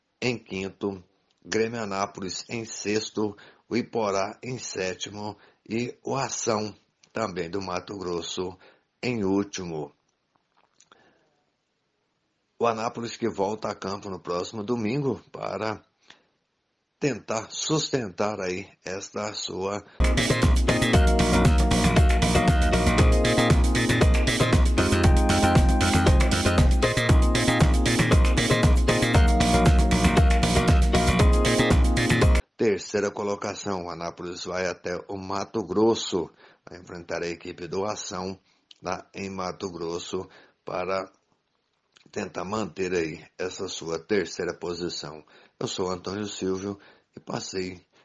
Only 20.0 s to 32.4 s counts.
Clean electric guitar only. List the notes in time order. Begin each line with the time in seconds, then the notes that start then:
Already playing: G#4 A#4 C5 D#5
20.30 G#4 A#4 C5 D#5
20.68 G#4 A#4 C5 D#5
20.93 F#4 A#4 D#5 F5
21.96 F#4 A#4 D#5 F5
22.35 F#4 A#4 D#5 F5
22.72 F#4 A#4 D#5 F5
22.98 G#4 A#4 C5 D#5
24.01 G#4 A#4 C5 D#5
24.40 G#4 A#4 C5 D#5
24.78 F4 G#4 C5 D#5
26.06 F4 G#4 C5 D#5
26.45 F4 G#4 C5 D#5
26.83 G#4 A#4 C5 D#5
28.11 G#4 A#4 C5 D#5
28.50 G#4 A#4 C5 D#5
28.88 G#4 A#4 C5 D#5
29.14 F#4 A#4 D#5 F5
30.17 F#4 A#4 D#5 F5
30.55 F#4 A#4 D#5 F5
30.93 F#4 A#4 D#5 F5
31.19 G#4 A#4 C5 D#5
32.21 G#4 A#4 C5 D#5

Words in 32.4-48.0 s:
terceira colocação. O Anápolis vai até o Mato Grosso, vai enfrentar a equipe do Ação lá em Mato Grosso para tentar manter aí essa sua terceira posição. Eu sou Antônio Silvio e passei